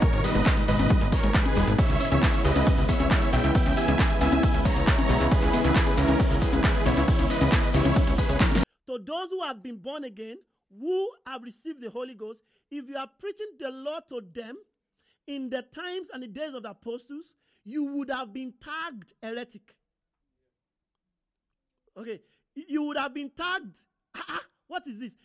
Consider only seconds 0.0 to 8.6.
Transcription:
Already playing: G#2 A#2 B2 D#3 D#4
0.02 G#3 A#4 C#5, kick, closed hi-hat
0.13 G#1, closed hi-hat
0.24 G3 B4 D#5, open hi-hat
0.35 G#1 G#3, closed hi-hat
0.46 C#4, kick, clap, closed hi-hat
0.57 G#3, closed hi-hat
0.68 G#1 G#3 B4 D#5, open hi-hat
0.79 G#1, closed hi-hat, high conga
0.90 G3, kick, closed hi-hat
1.01 G#1 G#3, closed hi-hat
1.12 C#4 A#4 C#5, kick, open hi-hat
1.23 G#1 G#3, closed hi-hat
1.34 G#3 G#4 B4, kick, clap, closed hi-hat
1.45 closed hi-hat, high conga
1.56 D#1 G3, open hi-hat
1.67 G#1 G#3, closed hi-hat
1.78 C#3 E3 G#3 B3 E4 G4 C#5 E5, kick, closed hi-hat, ride, cabasa
1.89 C#2 C#4, closed hi-hat
2.00 C#4, open hi-hat, cabasa
2.12 C#2 C#5 E5, closed hi-hat, high conga, cabasa
2.22 B3, kick, clap, closed hi-hat, ride, cabasa
2.33 C#4, closed hi-hat, cabasa
2.44 C#2 G4 B4 D#5, open hi-hat, cabasa
2.55 C#2 C#4, closed hi-hat, high conga, cabasa
2.67 C#4, kick, closed hi-hat, ride, cabasa
2.78 C#2, closed hi-hat, cabasa
2.89 B3 C#5 E5, kick, open hi-hat, cabasa
3.00 C#2 C#4, closed hi-hat, high conga, cabasa
3.11 G4 C#5 E5, kick, clap, closed hi-hat, ride, cabasa
3.22 C#4, closed hi-hat
3.33 B1 C#4 E5 G5, open hi-hat, cabasa
3.44 C#2, closed hi-hat, cabasa
3.55 B3 E5 G5, kick, closed hi-hat, ride, cabasa
3.66 C#2 C#4, closed hi-hat
3.76 G4 E5 G#5, open hi-hat, cabasa
3.88 C#2 C#4, closed hi-hat, cabasa
3.99 C#4, kick, clap, closed hi-hat, ride, cabasa
4.10 closed hi-hat, cabasa
4.21 C#2 B3 E5 G#5, open hi-hat, cabasa
4.32 C#2 C#4, closed hi-hat, high conga, cabasa
4.43 G4, kick, closed hi-hat, ride, cabasa
4.54 C#2 C#4, closed hi-hat, cabasa
4.65 C#4 C#5 A#5, kick, open hi-hat, cabasa
4.76 C#2, closed hi-hat, cabasa
4.87 B3 C#5 A#5, kick, clap, closed hi-hat, ride, cabasa
4.98 C#4, closed hi-hat, high conga
5.09 B1 G4, open hi-hat, cabasa
5.20 C#2 C#4, closed hi-hat, cabasa
5.31 C#4 G#4 B4, kick, closed hi-hat, ride, cabasa
5.42 C#2, closed hi-hat
5.53 B3, open hi-hat, cabasa
5.64 C#2 C#4 G#4 B4, closed hi-hat, high conga, cabasa
5.75 G4, kick, clap, closed hi-hat, ride, cabasa
5.87 C#4, closed hi-hat, cabasa
5.97 C#2 C#4 A#4, open hi-hat, cabasa
6.08 C#2, closed hi-hat, high conga, cabasa
6.20 B3, kick, closed hi-hat, ride, cabasa
6.30 C#2 C#4, closed hi-hat, cabasa
6.41 G4 G#4 B4, kick, open hi-hat, cabasa
6.52 C#2 C#4, closed hi-hat, high conga, cabasa
6.63 C#4 G#4 B4, kick, clap, closed hi-hat, ride, cabasa
6.75 closed hi-hat
6.85 B1 B3 E4 C#5, open hi-hat, cabasa
6.97 C#2 C#4, closed hi-hat, cabasa
7.07 E4 G4 C#5, kick, closed hi-hat, ride, cabasa
7.19 C#2 C#4, closed hi-hat
7.30 C#4 B4 D#5, open hi-hat, cabasa
7.41 C#2, closed hi-hat, high conga, cabasa
7.52 B3, kick, clap, closed hi-hat, ride, cabasa
7.63 C#4, closed hi-hat, cabasa
7.73 C#2 E4 G4 C#5, open hi-hat, cabasa
7.85 C#2 C#4, closed hi-hat, high conga, cabasa
7.96 C#4, kick, closed hi-hat, ride, cabasa
8.07 C#2, closed hi-hat, cabasa
8.18 G#4 B4, kick, open hi-hat, cabasa
8.29 C#2 C#5, closed hi-hat, cabasa
8.40 C#4 E4 A#4, kick, snare, clap, closed hi-hat, ride, cabasa
8.51 C#3, closed hi-hat, high conga, cabasa
8.55 snare

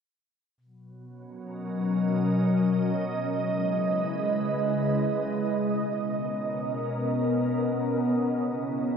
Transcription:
0.57 B2
0.65 F#3
1.00 C#4
1.19 A#4
1.27 D#5
3.04 C#3
3.11 G#3
3.24 E4
3.49 B4
5.52 B2
5.73 C#4
5.85 B3
6.04 A#4
7.99 C#3
8.24 E4

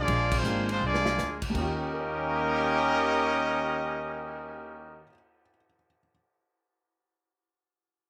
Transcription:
Already playing: F3 G#3 D4
0.00 A#3 F4 G#4 D5
0.08 A#1, kick, ride
0.32 F3 G#3 C4, kick, crash
0.36 A#3 F4 G#4 C5
0.43 G#1 A#3 C4 D4 F4 G#4, hi-hat pedal
0.69 G#3 C4 D4 F4 C5, ride
0.81 C2 F3 G#3 D4
0.85 A#3 F4 G#4 D5
0.94 snare
1.05 snare
1.18 D2, snare, hi-hat pedal
1.42 kick, crash
1.50 D#2 D#3
1.54 D#2 D#3 A#3 C#4 G4 A#4 D#5, kick, crash
1.59 F4 G4
1.79 cymbal swell
1.93 A#4
2.00 C#5
2.09 F5
2.18 A#5
2.28 C#6
2.39 F6
2.50 A#6
2.63 C#7

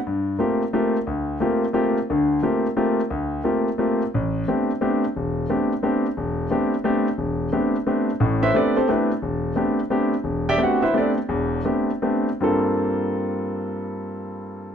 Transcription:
0.07 G2
0.39 A3 A#3 C4 F4 G4
0.73 A3 A#3 C4 F4 G4
1.07 D2
1.40 A3 A#3 C4 F4 G4
1.73 A3 A#3 C4 F4 G4
2.10 D2 D3
2.43 A3 A#3 C4 F4 G4
2.77 A3 A#3 C4 F4 G4
3.10 D2
3.44 A3 A#3 C4 F4 G4
3.78 A3 A#3 C4 F4 G4
4.14 A1
4.48 A3 B3 C4 D4 G4
4.81 A3 B3 C4 D4 G4
5.16 E1
5.50 A3 B3 C4 D4 G4
5.83 A3 B3 C4 D4 G4
6.17 E1
6.50 A3 B3 C4 D4 G4
6.84 A3 B3 C4 D4 G4
7.18 E1
7.52 A3 B3 C4 D4 G4
7.87 A3 B3 C4 D4 G4
8.20 A1 A2
8.42 E4 B4 C5 E5
8.54 A3 B3 C4 D4 G4 A4 B4 D5
8.77 C4 G4 A4 C5
8.88 A3 B3 C4 D4 E4 G4 B4
9.22 E1
9.56 A3 B3 C4 D4 G4
9.90 A3 B3 C4 D4 G4
10.24 E1
10.49 G4 D5 E5 G5
10.58 A3 B3 C4 D4 G4
10.63 F#4 F#5
10.82 E4 B4 C5 E5
10.94 A3 B3 C4 D4 G4 D5
10.98 D4 A4 B4
11.29 E1 E2
11.65 A3 B3 C4 D4 G4
12.02 A3 B3 C4 D4 G4
12.40 G2 G3 A#3 C4 F4 A4

